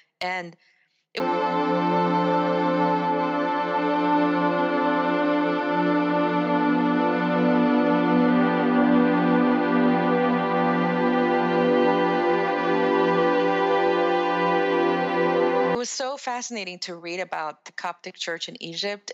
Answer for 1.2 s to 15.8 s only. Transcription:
1.20 13.31 F3 medium
1.20 15.75 F3 medium
1.20 5.49 C4 medium
1.20 15.75 D4 medium
1.20 15.75 F4 medium
1.20 8.32 A4 medium
1.20 5.48 C5 medium
5.87 13.29 B3 medium
8.34 15.75 G4 medium
9.01 15.75 B4 medium
14.57 15.75 C4 medium

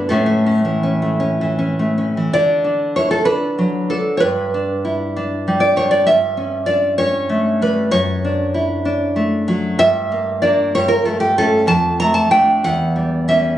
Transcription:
0.09 2.28 A2 medium
0.09 0.45 C#4 medium
0.09 1.92 A4 medium
0.26 0.64 A3 soft
0.46 0.82 C#4 soft
0.65 1.40 E3 soft
0.83 1.19 C#4 soft
1.02 1.78 A3 soft
1.20 1.57 C#4 soft
1.41 2.16 E3 soft
1.59 1.97 C#4 soft
1.79 2.32 A3 soft
1.98 2.32 C#4 soft
2.17 2.33 E3 soft
2.33 4.21 D3 medium
2.33 2.95 D5 medium
2.64 3.25 D4 soft
2.96 3.89 E4 soft
2.96 3.10 C#5 medium
3.11 3.25 A4 medium
3.25 3.89 D4 medium
3.25 3.88 B4 medium
3.59 4.23 F#3 soft
3.90 4.23 D4 soft
3.90 4.15 A4 medium
4.17 5.56 B4 medium
4.17 4.24 C#5 medium
4.22 6.03 G2 medium
4.54 5.15 D4 soft
4.85 5.60 E4 soft
5.16 6.08 D4 medium
5.48 6.09 G3 soft
5.60 5.76 D5 medium
5.76 6.08 D3 soft
5.76 5.90 C#5 medium
5.91 6.07 D5 medium
6.07 7.89 G2 medium
6.07 6.66 E5 loud
6.37 6.98 C#4 soft
6.66 7.61 D4 soft
6.66 6.97 D5 loud
6.98 7.93 C#4 medium
6.98 7.59 C#5 medium
7.29 7.92 A3 soft
7.62 7.93 G3 soft
7.62 7.92 B4 medium
7.91 9.74 F#2 medium
7.91 9.43 C#5 loud
8.25 8.84 D4 medium
8.54 9.48 E4 soft
8.85 9.79 D4 medium
9.16 9.79 A3 soft
9.48 9.79 F#3 medium
9.79 10.71 G2 medium
9.79 10.39 E5 loud
10.12 10.42 A#3 medium
10.42 10.71 A#3 medium
10.42 10.71 D4 medium
10.42 10.73 D5 medium
10.75 11.67 G2 medium
10.75 10.90 C#5 loud
10.88 11.05 A#4 loud
11.05 11.37 A3 medium
11.05 11.20 A4 medium
11.20 11.37 G4 medium
11.38 11.66 A3 medium
11.38 11.66 C#4 medium
11.38 11.67 A4 loud
11.67 12.61 F2 medium
11.67 11.99 A5 loud
12.00 12.30 A3 medium
12.00 12.14 A#5 loud
12.14 12.31 A5 medium
12.31 12.61 A3 medium
12.31 12.62 D4 medium
12.31 12.63 G5 loud
12.64 13.57 E2 medium
12.64 13.27 F#5 loud
12.96 13.27 G3 medium
13.28 13.57 G3 medium
13.28 13.57 C#4 medium
13.28 13.57 E5 loud

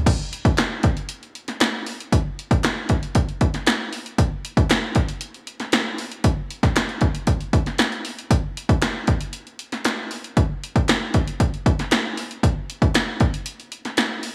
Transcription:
0.06 kick loud
0.06 closed hi-hat medium
0.06 crash medium
0.33 closed hi-hat medium
0.45 kick loud
0.45 closed hi-hat medium
0.58 snare loud
0.58 clap medium
0.58 closed hi-hat medium
0.83 kick loud
0.83 closed hi-hat medium
0.97 closed hi-hat medium
1.09 closed hi-hat medium
1.23 closed hi-hat soft
1.35 closed hi-hat medium
1.48 snare soft
1.48 closed hi-hat medium
1.60 snare loud
1.60 clap medium
1.60 closed hi-hat medium
1.86 open hi-hat medium
2.00 closed hi-hat medium
2.12 kick loud
2.12 closed hi-hat medium
2.39 closed hi-hat medium
2.51 kick loud
2.51 closed hi-hat medium
2.64 snare loud
2.64 clap medium
2.64 closed hi-hat medium
2.89 kick medium
2.89 closed hi-hat medium
3.03 closed hi-hat medium
3.15 kick medium
3.15 closed hi-hat medium
3.29 closed hi-hat soft
3.41 kick medium
3.41 closed hi-hat medium
3.54 snare soft
3.54 closed hi-hat medium
3.66 snare loud
3.66 clap medium
3.66 closed hi-hat medium
3.93 open hi-hat medium
4.06 closed hi-hat medium
4.18 kick loud
4.18 closed hi-hat medium
4.45 closed hi-hat medium
4.57 kick loud
4.57 closed hi-hat medium
4.70 snare loud
4.70 clap medium
4.70 closed hi-hat medium
4.95 kick medium
4.95 closed hi-hat medium
5.09 closed hi-hat medium
5.21 closed hi-hat medium
5.34 closed hi-hat soft
5.47 closed hi-hat medium
5.60 snare soft
5.60 closed hi-hat soft
5.72 snare loud
5.72 clap medium
5.72 closed hi-hat medium
5.98 open hi-hat medium
6.12 closed hi-hat medium
6.24 kick loud
6.24 closed hi-hat loud
6.51 closed hi-hat medium
6.63 kick medium
6.63 snare soft
6.63 closed hi-hat medium
6.76 snare loud
6.76 clap medium
6.76 closed hi-hat medium
6.89 closed hi-hat soft
7.01 kick loud
7.01 closed hi-hat medium
7.15 closed hi-hat medium
7.27 kick medium
7.27 closed hi-hat medium
7.41 closed hi-hat soft
7.53 kick medium
7.53 closed hi-hat medium
7.66 snare soft
7.66 closed hi-hat soft
7.78 snare loud
7.78 clap medium
7.78 closed hi-hat medium
7.92 closed hi-hat soft
8.05 open hi-hat medium
8.19 closed hi-hat medium
8.31 kick loud
8.31 closed hi-hat loud
8.57 closed hi-hat medium
8.69 kick loud
8.69 closed hi-hat medium
8.82 snare loud
8.82 clap medium
8.82 closed hi-hat medium
9.07 kick loud
9.07 closed hi-hat medium
9.21 closed hi-hat medium
9.33 closed hi-hat medium
9.47 closed hi-hat soft
9.59 closed hi-hat medium
9.72 snare soft
9.72 closed hi-hat soft
9.85 snare loud
9.85 clap medium
9.85 closed hi-hat medium
10.11 open hi-hat medium
10.24 closed hi-hat medium
10.37 kick loud
10.37 closed hi-hat medium
10.64 closed hi-hat medium
10.76 kick loud
10.76 closed hi-hat medium
10.89 snare medium
10.89 clap medium
10.89 closed hi-hat medium
11.14 kick medium
11.14 closed hi-hat medium
11.28 closed hi-hat medium
11.40 kick medium
11.40 closed hi-hat medium
11.54 closed hi-hat soft
11.66 kick loud
11.66 closed hi-hat medium
11.79 snare soft
11.79 closed hi-hat medium
11.91 snare loud
11.91 clap medium
11.91 closed hi-hat medium
12.17 open hi-hat medium
12.31 closed hi-hat medium
12.43 kick loud
12.43 closed hi-hat loud
12.70 closed hi-hat medium
12.82 kick medium
12.82 closed hi-hat medium
12.95 snare loud
12.95 clap medium
12.95 closed hi-hat medium
13.20 kick loud
13.20 closed hi-hat medium
13.34 closed hi-hat medium
13.46 closed hi-hat loud
13.60 closed hi-hat soft
13.72 closed hi-hat medium
13.85 snare soft
13.85 closed hi-hat soft
13.97 snare loud
13.97 clap medium
13.97 closed hi-hat medium
14.23 open hi-hat medium

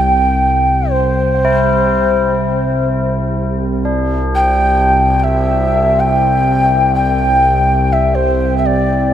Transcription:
0.00 3.12 C2 medium
0.00 0.92 G5 medium
0.91 2.87 C5 medium
1.45 3.64 E4 soft
3.13 9.13 C2 medium
3.85 9.13 D4 soft
4.35 5.19 G5 medium
5.19 5.25 G5 medium
5.24 6.01 E5 medium
6.00 6.94 G5 medium
6.95 7.94 G5 medium
7.92 8.16 E5 medium
8.15 8.57 C5 medium
8.57 8.67 E5 soft
8.66 9.13 D5 medium

